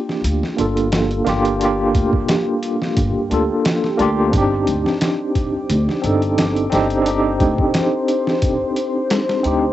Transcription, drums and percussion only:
0.09 snare
0.24 closed hi-hat
0.43 snare
0.59 closed hi-hat
0.77 closed hi-hat
0.92 snare, closed hi-hat
1.11 closed hi-hat
1.27 snare, closed hi-hat
1.45 closed hi-hat
1.61 closed hi-hat
1.95 kick, closed hi-hat
2.13 kick
2.28 snare, closed hi-hat
2.63 closed hi-hat
2.82 snare
2.97 kick, closed hi-hat
3.31 closed hi-hat
3.65 snare, closed hi-hat
3.84 snare
3.99 closed hi-hat
4.33 kick, closed hi-hat
4.67 closed hi-hat
4.86 snare
5.01 snare, closed hi-hat
5.35 kick, closed hi-hat
5.70 closed hi-hat
5.89 snare
6.04 closed hi-hat
6.22 closed hi-hat
6.38 snare, closed hi-hat
6.56 closed hi-hat
6.72 snare, closed hi-hat
6.90 closed hi-hat
7.06 closed hi-hat
7.40 kick, closed hi-hat
7.58 kick
7.74 snare, closed hi-hat
8.08 closed hi-hat
8.27 snare
8.42 kick, closed hi-hat
8.76 closed hi-hat
9.10 snare, closed hi-hat
9.29 snare
9.44 closed hi-hat

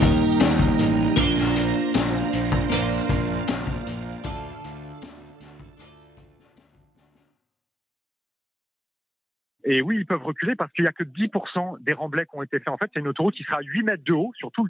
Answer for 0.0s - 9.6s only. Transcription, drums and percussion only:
0.02 kick, closed hi-hat
0.40 snare, closed hi-hat
0.59 kick
0.79 closed hi-hat
1.17 kick, closed hi-hat
1.37 snare
1.56 closed hi-hat
1.94 snare, closed hi-hat
2.33 closed hi-hat
2.52 kick
2.72 closed hi-hat
3.09 kick, closed hi-hat
3.47 snare, closed hi-hat
3.67 kick
3.87 closed hi-hat
4.24 kick, closed hi-hat
4.64 closed hi-hat
5.02 snare, closed hi-hat
5.40 snare, closed hi-hat
5.60 kick
5.80 closed hi-hat
6.17 kick, closed hi-hat
6.39 snare
6.57 snare, closed hi-hat
6.75 kick
6.97 snare
7.15 snare

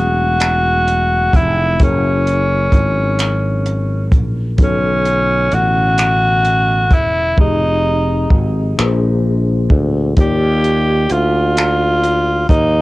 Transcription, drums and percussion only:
0.40 finger snap, closed hi-hat
0.88 closed hi-hat
1.33 kick, closed hi-hat
1.80 kick, closed hi-hat
2.27 closed hi-hat
2.72 kick, closed hi-hat
3.19 finger snap, closed hi-hat
3.66 closed hi-hat
4.12 kick, closed hi-hat
4.58 kick, closed hi-hat
5.05 closed hi-hat
5.52 closed hi-hat
5.98 finger snap, closed hi-hat
6.45 closed hi-hat
6.91 kick, closed hi-hat
7.38 kick
8.30 kick
8.79 finger snap
9.70 kick
10.16 kick, closed hi-hat
10.64 closed hi-hat
11.10 closed hi-hat
11.57 finger snap, closed hi-hat
12.04 closed hi-hat
12.49 kick, closed hi-hat

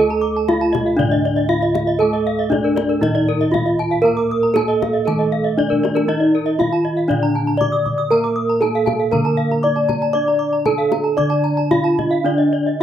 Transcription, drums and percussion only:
0.10 kendang slap
0.48 kendang high
0.75 kendang high, kendang low
0.88 kendang slap
1.00 kendang low
1.12 kendang slap
1.38 kendang slap
1.63 kendang slap
1.75 kendang high, kendang low
1.88 kendang slap
2.14 kendang slap
2.52 kendang high, kendang low
2.77 kendang high
2.90 kendang slap
3.03 kendang low
3.15 kendang slap
3.41 kendang slap
3.54 kendang high, kendang low
3.67 kendang slap
3.93 kendang slap
4.17 kendang slap
4.44 kendang slap
4.56 kendang high
4.70 kendang slap
4.82 kendang high, kendang low
4.96 kendang slap
5.08 kendang low
5.20 kendang slap
5.46 kendang slap
5.60 kendang low
5.72 kendang low
5.85 kendang high
5.96 kendang high
6.23 kendang slap
6.61 kendang high, kendang low
6.99 kendang slap
7.11 kendang low
7.24 kendang slap
7.49 kendang slap
7.61 kendang high, kendang low
7.74 kendang slap
7.86 kendang low
7.99 kendang slap
8.25 kendang slap
8.62 kendang high
8.87 kendang high, kendang low
9.00 kendang slap
9.13 kendang low
9.26 kendang slap
9.51 kendang slap
9.76 kendang slap
9.89 kendang high, kendang low
10.02 kendang slap
10.28 kendang slap
10.65 kendang high, kendang low
10.92 kendang high
11.06 kendang slap
11.18 kendang low
11.32 kendang slap
11.58 kendang slap
11.71 kendang high, kendang low
11.85 kendang slap
11.99 kendang high, kendang low
12.12 kendang slap
12.41 kendang slap
12.68 kendang slap

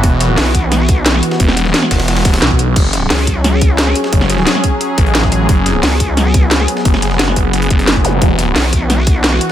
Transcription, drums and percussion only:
0.03 kick, closed hi-hat
0.21 snare, closed hi-hat
0.38 snare, closed hi-hat, open hi-hat
0.46 snare
0.55 kick, closed hi-hat
0.72 snare, closed hi-hat
0.89 kick, closed hi-hat
1.06 snare, closed hi-hat
1.14 snare
1.23 closed hi-hat
1.31 snare
1.40 kick, closed hi-hat
1.48 snare
1.57 snare, closed hi-hat
1.66 snare
1.74 snare, closed hi-hat
1.83 snare
1.91 kick, snare, closed hi-hat, open hi-hat
2.00 snare, open hi-hat
2.08 snare, closed hi-hat, open hi-hat
2.17 snare, open hi-hat
2.25 kick, snare, closed hi-hat, open hi-hat
2.34 snare, open hi-hat
2.42 snare, closed hi-hat
2.51 kick
2.59 closed hi-hat
2.76 kick, closed hi-hat, crash
2.93 snare, closed hi-hat
3.10 snare, closed hi-hat, open hi-hat
3.19 snare
3.27 kick, closed hi-hat
3.44 snare, closed hi-hat
3.61 kick, closed hi-hat
3.78 snare, closed hi-hat
3.87 snare
3.95 closed hi-hat
4.04 snare
4.13 kick, closed hi-hat
4.21 snare
4.30 snare, closed hi-hat
4.38 snare
4.47 snare, closed hi-hat
4.55 snare
4.64 kick, closed hi-hat
4.81 closed hi-hat
4.98 kick, closed hi-hat
5.06 closed hi-hat
5.15 snare, closed hi-hat
5.23 kick, snare
5.32 closed hi-hat
5.49 kick, closed hi-hat
5.66 snare, closed hi-hat
5.83 snare, closed hi-hat, open hi-hat
5.92 snare
6.00 kick, closed hi-hat
6.17 snare, closed hi-hat
6.34 kick, closed hi-hat
6.51 snare, closed hi-hat
6.60 snare
6.68 closed hi-hat
6.77 snare
6.85 kick, closed hi-hat
6.94 snare
7.02 snare, closed hi-hat
7.11 snare
7.19 snare, closed hi-hat
7.28 snare
7.36 kick, closed hi-hat
7.53 snare, closed hi-hat
7.62 closed hi-hat
7.70 kick, closed hi-hat
7.79 snare, closed hi-hat
7.87 snare, closed hi-hat
7.96 kick
8.05 snare, closed hi-hat
8.22 kick, closed hi-hat
8.39 snare, closed hi-hat
8.56 snare, closed hi-hat, open hi-hat
8.64 snare
8.73 kick, closed hi-hat
8.90 snare, closed hi-hat
9.07 kick, closed hi-hat
9.24 snare, closed hi-hat
9.32 snare
9.41 closed hi-hat

